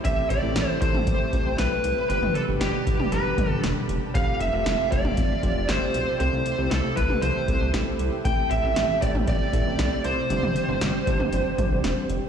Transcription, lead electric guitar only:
X:1
M:4/4
L:1/8
Q:1/4=117
K:Am
V:1 name="Lead electric guitar"
e d2 c3 B2 | B A G2 B2 z2 | f e2 d3 c2 | c2 A B c2 z2 |
g e2 d d3 c- | c6- c z |]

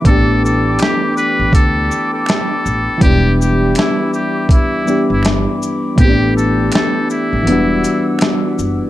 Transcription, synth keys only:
X:1
M:4/4
L:1/8
Q:"Swing 16ths" 1/4=81
K:Em
V:1 name="Synth keys"
[E,A,B,DG]8 | [E,G,B,DG]4- [E,G,B,DG] [E,G,B,DG]3 | [E,A,B,CDG]4 [E,F,G,B,DF]4 |]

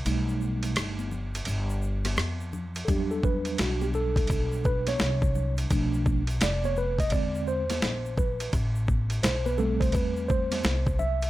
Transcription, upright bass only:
X:1
M:4/4
L:1/8
Q:"Swing 16ths" 1/4=85
K:Bm
V:1 name="Upright bass" clef=bass
B,,,2 G,,,2 G,,,2 =F,,2 | E,,2 B,,,2 B,,,2 =C,,2 | B,,,2 =F,,,2 E,,2 ^A,,,2 | A,,,2 B,,,2 E,,2 =C,,2 |]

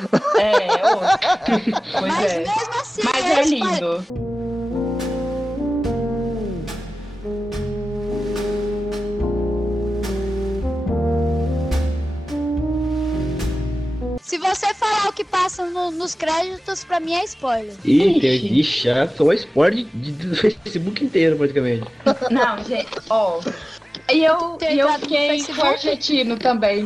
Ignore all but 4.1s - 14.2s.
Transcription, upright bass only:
X:1
M:4/4
L:1/8
Q:"Swing" 1/4=72
K:Bb
V:1 name="Upright bass" clef=bass
B,,,4 F,,,4 | F,,,4 B,,,3 D,, | E,,2 D,,2 B,,,2 B,,,2 |]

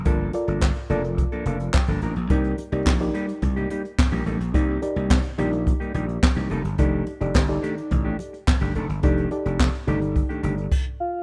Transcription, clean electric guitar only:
X:1
M:4/4
L:1/16
Q:1/4=107
K:Cdor
V:1 name="Clean electric guitar"
[F,B,DA]2 z [F,B,DA] z2 [F,B,DA] z2 [F,B,DA] [F,B,DA] z2 [F,B,DA] [F,B,DB] z | [G,B,EG]2 z [G,B,EG] z2 [G,B,EG] z2 [G,B,EG] [G,B,EG] z2 [G,B,EG] [G,B,EA] z | [G,B,EG]2 z [G,B,EG] z2 [G,B,EG] z2 [G,B,EG] [G,B,EG] z2 [G,B,EG] [G,B,EA] z | [E,A,DG]2 z [E,A,DG] z2 [E,A,DG] z2 [E,A,DG] z3 [E,A,DG] [E,A,DA] z |
[E,A,DG]2 z [E,A,DG] z2 [E,A,DG] z2 [E,A,DG] [E,A,DG] z4 z |]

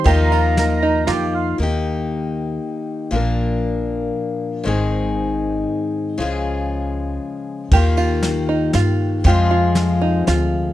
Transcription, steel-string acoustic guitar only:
X:1
M:3/4
L:1/8
Q:1/4=118
K:Eb
V:1 name="Steel-string acoustic guitar"
[E,F,B,EF]6 | [E,B,EG]6 | [B,,F,B,DB]6 | [A,,E,A,CEA]6 |
[_D,F,A,FA]6 | [E,B,FG]6 | [F,,C,F,A,FA]6 |]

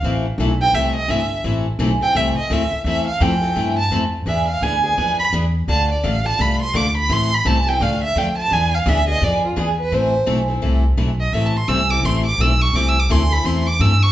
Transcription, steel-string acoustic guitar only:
X:1
M:4/4
L:1/16
Q:"Swing" 1/4=170
K:Am
V:1 name="Steel-string acoustic guitar"
[E,A,CEA]2 z2 [E,A,CEA] z [CEA]2 [E,A,CEA]2 z2 [E,A,CEA] z3 | [E,A,CEA]2 z2 [E,A,CEA] z [CEA]2 [E,A,CEA]2 z2 [E,A,CEA] z3 | [E,A,CEA]2 z2 [E,A,CEA] z [CEA]2 [E,A,CEA]2 z2 [E,A,CEA] z3 | [E,B,D^G]2 z2 [E,B,DG] z [B,DG]2 [E,B,DG]2 z2 [E,B,DG] z3 |
[D,A,DFA]2 z2 [D,A,DFA] z [DFA]2 [D,A,DFA]2 z2 [D,A,DFA] z3 | [E,A,CEA]2 z2 [E,A,CEA] z [CEA]2 [D,A,DFA]2 z2 [D,A,DFA] z3 | [E,B,D^G]2 z2 [E,B,DG] z [B,DG]2 [E,B,DG]2 z2 [E,B,DG] z3 | [E,A,CEA]2 z2 [E,A,CEA] z [CEA]2 [E,A,CEA]2 z2 [E,A,CEA] z3 |
[E,A,CEA]2 z2 [E,A,CEA] z [CEA]2 [E,A,CEA]2 z2 [E,A,CEA] z3 | [E,A,CEA]2 z2 [E,A,CEA] z [CEA]2 [E,A,CEA]2 z2 [E,A,CEA] z3 |]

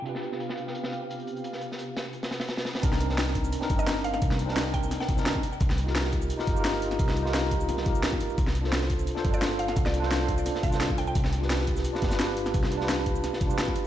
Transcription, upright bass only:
X:1
M:4/4
L:1/8
Q:"Swing 16ths" 1/4=173
K:Cdor
V:1 name="Upright bass" clef=bass
z8 | z8 | C,,4 z G,,,3 | C,,4 z C,,2 z |
C,,4 z G,,,3 | C,,4 C,,3 G,,, | C,,4 z G,,,3 | C,,4 z C,,3 |
C,,4 z G,,,3 | C,,4 z C,, z2 |]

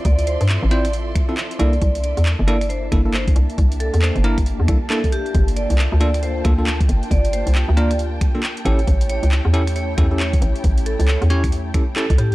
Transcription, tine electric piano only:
X:1
M:4/4
L:1/16
Q:"Swing 16ths" 1/4=136
K:Aphr
V:1 name="Tine electric piano"
z6 [CEFc] z4 [CEFA] z2 [B,DEA] z | z6 [B,DEA] z3 [B,DEA] [B,DEA] z4 | z6 [B,DEB] z3 [B,DEA] z [B,DEA] z3 | z6 [B,DFA] z3 [B,DFA] [B,DFA] z4 |
z6 [B,DFB] z4 [B,DFA] z2 [^CEGA] z | z6 [^CEGA] z3 [CEGA] [CEGA] z4 | z6 [^CEG^c] z3 [CEGA] z [CEGA] z3 |]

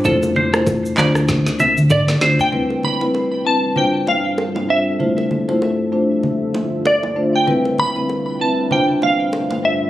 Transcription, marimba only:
X:1
M:4/4
L:1/16
Q:"Swing 16ths" 1/4=97
K:C
V:1 name="Marimba"
[A,EFc]2 z [A,EFc]3 [A,DFc]2 z6 [A,DFc]2 | [G,CEB]2 z [G,CEB]3 [G,CEB]2 [G,DFc]6 [G,DFc]2 | [A,EFc]2 z [A,EFc]3 [A,DFc]2 z6 [A,DFc]2 | [G,CEB]2 z [G,CEB]3 [G,CEB]2 [G,DFc]6 [G,DFc]2 |]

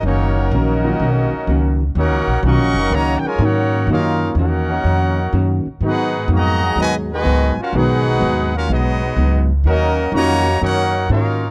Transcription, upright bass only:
X:1
M:4/4
L:1/8
Q:"Swing" 1/4=125
K:Ebm
V:1 name="Upright bass" clef=bass
G,,,2 B,,,2 C,, z D,,2 | (3E,, D,, B,,, (3C,, B,,, G,,, D,, z A,,2 | G,,2 _F,,2 =F,,2 G,, z | A,,2 F,,2 E,,2 D,, z |
C,,2 E,,2 C,,2 D,,2 | E,,2 F,,2 G,,2 A,,2 |]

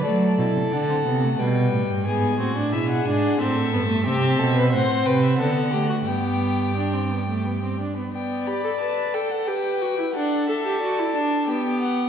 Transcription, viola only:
X:1
M:3/4
L:1/16
Q:1/4=89
K:G
V:1 name="Viola"
A,2 E2 D C B, A, G,4 | B,2 C D E2 D2 C2 B, A, | C4 C4 B,2 A,2 | B,4 D C B, A, B, C D B, |
B,2 G A B2 A2 G2 F E | D2 A G F E D2 B,4 |]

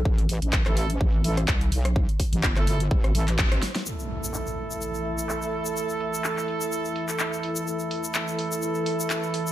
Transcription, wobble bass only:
X:1
M:4/4
L:1/16
Q:"Swing 16ths" 1/4=126
K:C
V:1 name="Wobble bass" clef=bass
A,,,2 A,,, A,,,2 A,,,3 A,,,4 C,,2 B,,,2- | B,,, z2 A,,, G,,,4 A,,,2 A,,,4 z2 | z16 | z16 |
z16 |]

